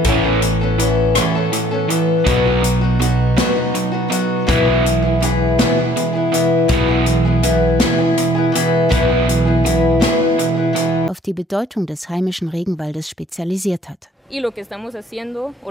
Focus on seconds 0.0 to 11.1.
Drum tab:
HH |xxxxxx|xxxxxx|xxxxxx|xxxxxx|
SD |---r--|---o--|---o--|---o--|
BD |o-----|o-----|o-----|o-----|

HH |xxxxxx|
SD |---o--|
BD |o-----|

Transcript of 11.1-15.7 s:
auf die Bedeutung des heimischen Regenwaldes spezialisiert hat.